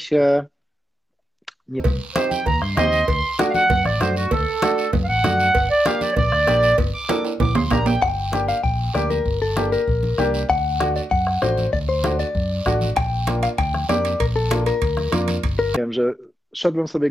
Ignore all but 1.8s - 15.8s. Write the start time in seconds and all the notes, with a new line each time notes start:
1.84 C2, bombo low, cowbell, high conga, low conga, long guiro
2.15 C4 D#4 G4 C5, bombo rim, cowbell, high conga, short guiro
2.30 G5, high conga, short guiro
2.46 D#2 A#5, bombo low, cowbell, high conga, low conga, long guiro
2.61 G2 C6, bombo rim
2.77 D#2 C4 D#4 G4 D#5 C6, bombo rim, cowbell, high conga, low conga, low timbale, short guiro
2.92 short guiro
3.08 D2, bombo low, cowbell, high conga, long guiro
3.39 A3 D4 F#4, bombo rim, cowbell, high conga, short guiro
3.50 F5
3.54 F#5, high conga, short guiro
3.70 F#2, bombo low, cowbell, high conga, low conga, long guiro
3.85 A1 D5, bombo rim, high conga
4.00 F#2 A3 D4 F#4 C5, bombo rim, cowbell, high conga, short guiro
4.16 F#4, short guiro
4.31 D2 A4, bombo low, cowbell, high conga, low conga, long guiro
4.62 A3 D4 F#4, bombo rim, cowbell, high conga, short guiro
4.78 short guiro
4.93 F#2, bombo low, cowbell, high conga, low conga, long guiro
5.04 F5
5.09 A1 F#5
5.24 F#2 A3 D4 F#4, bombo rim, cowbell, high conga, low conga, short guiro
5.40 short guiro
5.55 G1, bombo low, cowbell, high conga, long guiro
5.71 D5
5.85 A#3 D4 G4 F5, bombo rim, cowbell, high conga, short guiro
6.01 D5, high conga, short guiro
6.12 C#5
6.16 A#1 D5, bombo low, cowbell, high conga, low conga, long guiro
6.32 D2, bombo rim
6.47 A#1 A#3 D4 G4, bombo rim, cowbell, high conga, short guiro
6.63 short guiro
6.78 G1, bombo low, cowbell, high conga, low conga, long guiro
6.94 D6
7.09 A#3 D4 A4, bombo rim, cowbell, high conga, high timbale, short guiro
7.25 high timbale, short guiro
7.40 A#1 D6, bombo low, cowbell, high conga, low conga, high timbale, long guiro
7.55 D2 C6, bombo rim, high conga, low timbale
7.71 A#1 A#3 D4 G4 A#5, bombo low, bombo rim, cowbell, high conga, low conga, low timbale, short guiro
7.86 G5, low timbale, short guiro
8.02 G1 G5, bombo low, high conga, long guiro
8.32 A#3 D4 G4, bombo rim, high conga, short guiro
8.48 F5, short guiro
8.64 A#1 G5, bombo low, high conga, long guiro
8.95 D2 A#3 D4 G4 D5, bombo rim, high conga, short guiro
9.10 A#4, high conga, short guiro
9.26 G1, bombo low, high conga, long guiro
9.42 A4
9.57 A#3 D4 G4, bombo rim, high conga, short guiro
9.72 A#4, short guiro
9.87 A#1, bombo low, high conga, long guiro
10.03 high conga
10.18 C2 A#3 D4 G4, bombo rim, high conga, short guiro
10.34 short guiro
10.50 D2 F#5, bombo low, high conga, long guiro
10.80 A3 D4 F#4, bombo rim, high conga, short guiro
10.96 D5, short guiro
11.11 F#2 F#5, bombo low, high conga, long guiro
11.27 bombo rim
11.42 A1 A3 D4 F#4 C5, bombo rim, high conga, short guiro
11.58 high conga, short guiro
11.73 D2 D5, bombo low, high conga, long guiro
11.89 C5
12.04 A3 D4 F#4, bombo rim, high conga, short guiro
12.19 D5, short guiro
12.35 F#2, bombo low, high conga, long guiro
12.66 A1 A3 D4 F#4, bombo low, bombo rim, high conga, short guiro
12.81 high conga, short guiro
12.96 A#1 G5, bombo low, high conga, high timbale, long guiro
13.27 A#3 D4 F4, bombo rim, high conga, high timbale, short guiro
13.43 F5, high timbale, short guiro
13.58 D2 G5, bombo low, high conga, high timbale, long guiro
13.74 bombo rim, high conga
13.89 F2 A#3 D4 G4 D5, bombo rim, high conga, high timbale, low timbale, short guiro
14.05 high timbale, short guiro
14.20 A#1 A#4, bombo low, high conga, high timbale, long guiro
14.36 A4
14.51 A#3 D4 F4, bombo rim, high conga, high timbale, short guiro
14.66 A#4, high timbale, short guiro
14.82 D2, bombo low, high conga, high timbale, long guiro
14.97 bombo rim, high conga
15.12 F2 A#3 D4 F4, bombo rim, high conga, high timbale, short guiro
15.28 high conga, high timbale, short guiro
15.43 G1, bombo low, high conga, high timbale, long guiro
15.59 A#4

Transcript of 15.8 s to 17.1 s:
wiem, że szedłem sobie